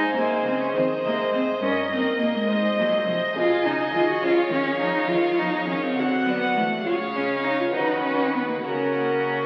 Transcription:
Already playing: harpsichord G#2, cello section G#2, cello D#4, viola section G#4, violin section C5 G#5
0.17 harpsichord C3 G#3 C4 D#4, cello section C3, cello A#3
0.46 harpsichord C#3, cello section C#3, cello C4
0.60 cello C#4
0.75 harpsichord D#3, cello section D#3, cello C4, violin section C5 D#5
1.04 harpsichord C3 G#3 C4 D#4, cello section C3, cello A#3
1.33 harpsichord G#2, cello section G#2, cello C4
1.62 cello section G2, harpsichord G2, cello C#4, viola section A#4, violin section D#5
1.91 cello section G#2, harpsichord G#2 A#3 D#4, cello C4
2.21 cello section A#2, harpsichord A#2, cello A#3
2.35 cello G#3
2.50 cello section G#2, harpsichord G#2, viola section C5, violin section D#5
2.79 cello section A#2, harpsichord A#2 C4 D#4 G#4, cello F#3
3.08 cello section C3, harpsichord C3, cello F3
3.37 cello section B2, harpsichord B2, cello F4, viola section G#4, violin section D#5 G#5
3.66 cello section C#3, harpsichord C#3 G#3 D#4 F#4, cello D#4
3.94 cello section D#3, harpsichord D#3, cello F4
4.09 cello F#4
4.23 cello section C#3, harpsichord C#3, cello F4, viola section G#4, violin section C#5 F5
4.52 cello section D#3, harpsichord D#3 G#3 C#4 F4, cello C#4
4.81 cello section F3, harpsichord F3, cello D#4
5.09 cello section D#3, harpsichord D#3, cello F4, viola section G#4
5.38 cello section F3, harpsichord F3 B3 F#4, cello D#4
5.68 cello section D#3, harpsichord D#3, cello C#4
5.82 cello C4
5.97 cello section D3, harpsichord D3, viola section F#4, violin section F#5
6.26 harpsichord F#3 C4 D4, cello section F#3, cello B3
6.56 harpsichord E3, cello section E3, cello A3
6.85 harpsichord C#3, cello section C#3, cello F4, viola section G#4, violin section C#5 F5
7.14 harpsichord G#3 C#4, cello C#4
7.44 cello D#4
7.60 cello F4
7.73 harpsichord D#3, cello section D#3, cello D#4, viola section F#4, violin section B4 F#5
8.02 harpsichord B3 F#4, cello C#4
8.33 cello B3
8.49 cello A#3
8.63 harpsichord C#3, cello section C#3, cello C#4, viola section F#4, violin section A#4 F#5
8.95 harpsichord A#3 C#4

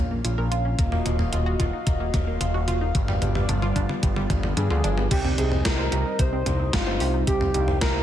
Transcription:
Already playing: analog synth bass A#1, analog synth pad A#3 C#4 F4 C#5 F5
0.11 synth arpeggio sound A#3
0.25 analog synth bass A#1, synth arpeggio sound F4, closed hi-hat, mid tom
0.38 analog synth bass A#1, synth arpeggio sound A#4
0.51 analog synth bass A#1, synth arpeggio sound F4, closed hi-hat
0.65 synth arpeggio sound C#4
0.79 analog synth bass D#1, synth arpeggio sound A#3, analog synth pad F#4 D#5, kick, closed hi-hat, mid tom
0.92 synth arpeggio sound A#3, mid tom
1.06 analog synth bass D#1, synth arpeggio sound A#3, closed hi-hat, mid tom
1.19 synth arpeggio sound A#3, mid tom
1.33 analog synth bass D#1, synth arpeggio sound F4, closed hi-hat, mid tom
1.46 synth arpeggio sound F#4
1.60 analog synth bass D#1, synth arpeggio sound F4, kick, closed hi-hat, mid tom
1.73 synth arpeggio sound D#4
1.87 analog synth bass D#1, synth arpeggio sound A#3, kick, closed hi-hat, mid tom
2.00 synth arpeggio sound A#3
2.14 analog synth bass D#1, synth arpeggio sound A#3, kick, closed hi-hat, mid tom
2.27 synth arpeggio sound A#3
2.41 analog synth bass D#1, synth arpeggio sound F4, closed hi-hat, mid tom
2.54 analog synth bass D#1, synth arpeggio sound F#4
2.68 analog synth bass D#1, synth arpeggio sound F4, closed hi-hat, mid tom
2.81 synth arpeggio sound D#4
2.95 analog synth bass G1, synth arpeggio sound G3, analog synth pad G3 B3 F4 D5, kick, closed hi-hat, mid tom
3.08 synth arpeggio sound G3, mid tom
3.22 analog synth bass G1, synth arpeggio sound G3, closed hi-hat, mid tom
3.35 synth arpeggio sound G3, mid tom
3.49 analog synth bass G1, synth arpeggio sound D4, closed hi-hat, mid tom
3.62 synth arpeggio sound F4, mid tom
3.76 analog synth bass G1, synth arpeggio sound D4, kick, closed hi-hat, mid tom
3.89 synth arpeggio sound B3, mid tom
4.03 analog synth bass G1, synth arpeggio sound G3, kick, closed hi-hat, mid tom
4.16 synth arpeggio sound G3, mid tom
4.30 analog synth bass G1, synth arpeggio sound G3, kick, closed hi-hat, mid tom
4.43 synth arpeggio sound G3, mid tom
4.57 analog synth bass G2, synth arpeggio sound D4, analog synth lead G#4, closed hi-hat, mid tom
4.70 analog synth bass D2, synth arpeggio sound F4, mid tom
4.84 analog synth bass G1, synth arpeggio sound D4, closed hi-hat, mid tom
4.97 synth arpeggio sound B3, mid tom
5.11 analog synth bass C2, analog synth pad G3 C4 D#4 C5 D#5, synth arpeggio sound C4, synth bell G4, analog synth lead G4, kick, closed hi-hat, crash
5.25 synth arpeggio sound C4, mid tom
5.38 analog synth bass C2, synth arpeggio sound C4, analog synth lead G#4, synth bell G#4, closed hi-hat
5.52 synth arpeggio sound C4, mid tom
5.65 analog synth bass C2, synth arpeggio sound G4, analog synth lead A#4, synth bell A#4, kick, snare, closed hi-hat
5.79 synth arpeggio sound C5
5.92 analog synth bass C2, synth arpeggio sound G4, closed hi-hat
6.06 synth arpeggio sound D#4
6.19 analog synth bass C2, synth arpeggio sound C4, synth bell C5, analog synth lead C5, kick, closed hi-hat
6.33 synth arpeggio sound C4
6.46 analog synth bass C2, synth arpeggio sound C4, closed hi-hat, mid tom
6.60 synth arpeggio sound C4
6.73 analog synth bass G1, analog synth lead F4, synth bell F4, synth arpeggio sound G4, kick, snare, closed hi-hat
6.87 analog synth bass G1, synth arpeggio sound C5
7.00 analog synth bass C2, synth arpeggio sound G4, open hi-hat
7.14 synth arpeggio sound D#4
7.27 analog synth bass C2, synth arpeggio sound C4, analog synth lead G4, synth bell G4, analog synth pad F5, kick, closed hi-hat
7.41 synth arpeggio sound C4, mid tom
7.54 analog synth bass C2, synth arpeggio sound C4, closed hi-hat
7.68 synth arpeggio sound C4, mid tom
7.81 analog synth bass C2, synth arpeggio sound G4, analog synth lead A#4, synth bell A#4, kick, snare, closed hi-hat
7.95 synth arpeggio sound C5

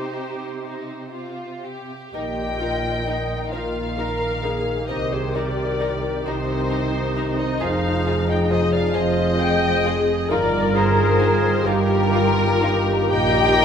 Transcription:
Already playing: cello section C3, violin section D#4 G4 C5, viola section G4
0.62 violin section D#4
1.13 violin section F4
1.65 violin section G4
2.12 double bass section A#1, cello section A#2, french horn section D#3 A#4, violin section D#4 A#4 G5, viola section G4, flute D#5
2.60 violin section D#4 A#4, viola section F4
3.07 viola section D#4, violin section D#4 A#4
3.52 double bass section A#1, cello section A#2, violin section D#4 A#4 F5, viola section F4, flute A#4
3.99 violin section D#4 A#4, viola section A#4
4.43 violin section D#4 A#4, viola section G#4
4.88 double bass section C2, cello section C3, violin section D#4 A#4 D#5, viola section G4, flute C5
5.12 flute G#4, violin section C5
5.35 violin section D#4 A#4 D5, flute A#4
5.79 violin section D#4 A#4
6.25 double bass section C2, cello section C3, violin section D#4 A#4 C5, viola section D#4, flute G4
6.71 violin section D#4 A#4
7.17 violin section D#4 A#4
7.38 flute C5, violin section D#5
7.60 double bass section F1, cello section F2, french horn section F3 G#4, violin section F4 G#4 F5, flute C5
8.06 violin section F4 G#4
8.29 flute D#5, violin section G5
8.51 violin section F4 G#4 D#5, flute C5
8.73 flute D5, violin section F5
8.93 double bass section F1, cello section F2, violin section F4 G#4 D#5, viola section F4, flute C5
9.39 violin section F4 G#4, viola section G5
9.85 violin section F4 G#4, viola section G#4
10.29 double bass section G1, cello section G2, french horn section D#3 F4, violin section D#4 F4 D5, flute A#4, viola section A#4
10.74 violin section D#4 F4 C5, flute G#4
11.20 violin section D#4 F4
11.65 double bass section G1, cello section G2, violin section D#4 F4 A#4, viola section G4, flute G4
12.14 violin section D#4 F4, viola section F4
12.62 violin section D#4 F4, viola section G4
13.10 double bass section A#1, cello section A#2, violin section D#4 A#4 G5, flute D#5

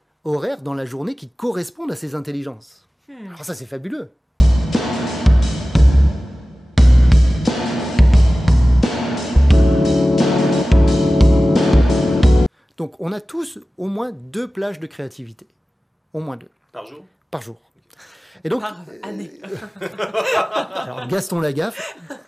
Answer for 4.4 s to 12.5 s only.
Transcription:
4.40 closed hi-hat
4.72 snare, closed hi-hat
4.93 closed hi-hat
5.07 closed hi-hat
5.26 kick
5.42 closed hi-hat
5.75 fingered electric bass C#2, kick, closed hi-hat
6.78 fingered electric bass B1, kick, closed hi-hat
7.12 kick, closed hi-hat
7.45 snare, closed hi-hat
7.66 closed hi-hat
7.79 open hi-hat
7.99 kick
8.14 kick, closed hi-hat
8.48 fingered electric bass B1, kick, closed hi-hat
8.83 snare, closed hi-hat
9.17 closed hi-hat
9.36 fingered electric bass C#2
9.50 tonewheel organ D3 F#3 A3 C#4 E4, kick, closed hi-hat
9.85 closed hi-hat
10.18 snare, closed hi-hat
10.38 closed hi-hat
10.52 closed hi-hat
10.71 tonewheel organ D3 F#3 A3 C#4 E4, kick
10.87 closed hi-hat
11.21 kick, closed hi-hat
11.55 snare, closed hi-hat
11.73 kick
11.88 tonewheel organ D3 F#3 A3 C#4 E4, closed hi-hat
12.23 tonewheel organ D3 F#3 A3 B3 F#4, kick, closed hi-hat

